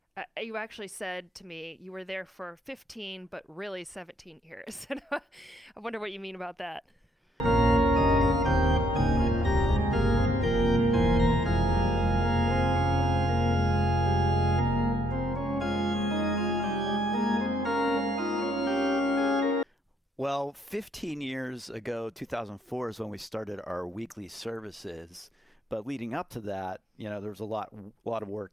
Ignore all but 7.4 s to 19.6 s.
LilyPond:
<<
  \new Staff \with { instrumentName = "Pipe organ" } { \time 4/4 \key f \minor \tempo 4 = 59 << { f''8 ees''16 f''16 g''8 aes''8 bes''8 f''8 g''8 aes''16 bes''16 | f''2.~ f''8 r8 | aes''2 f''2 | } \\ { bes'4 g'8 ees'16 f'16 g'8 aes'8 bes'8 c''8 | aes'2.~ aes'8 r8 | f'8 ees'16 f'16 g'8 aes'8 bes'8 f'8 g'8 aes'16 bes'16 | } >> }
  \new Staff \with { instrumentName = "Pipe organ" } { \clef bass \time 4/4 \key f \minor << { des'4 c'8 bes8 g16 aes16 bes16 c'16 bes4 | aes16 g16 aes16 bes16 c'16 des'16 c'16 bes16 aes8 g16 aes16 bes8 c'16 des'16 | aes4 g16 aes16 bes16 c'16 des'8 ees'16 des'4~ des'16 | } \\ { <bes,, bes,>8 <g,, g,>8 <ees,, ees,>8 <des,, des,>8 <c,, c,>8 <g,, g,>8 <f,, f,>8 <e,, e,>8 | <f,, f,>2.~ <f,, f,>8 r8 | r1 | } >> }
>>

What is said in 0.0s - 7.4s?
you actually said to me you were there for 15 but really 17 years. I wonder what you mean about that.